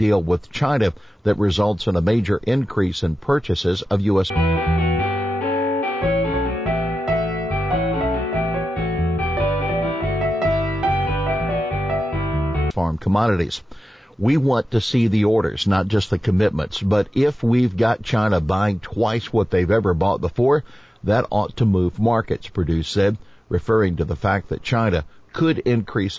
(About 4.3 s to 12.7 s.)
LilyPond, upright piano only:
\new Staff \with { instrumentName = "Upright piano" } { \time 4/4 \key g \lydian \tempo 4 = 143 g''2. r4 | cis''8. cis''8. e''4 e''4. | fis''8. e''8. e''8 cis''4. r8 | d''8. d''8. e''8 e''8 e''4 g''8~ |
g''8 e''8 d''4 e''4. r8 | }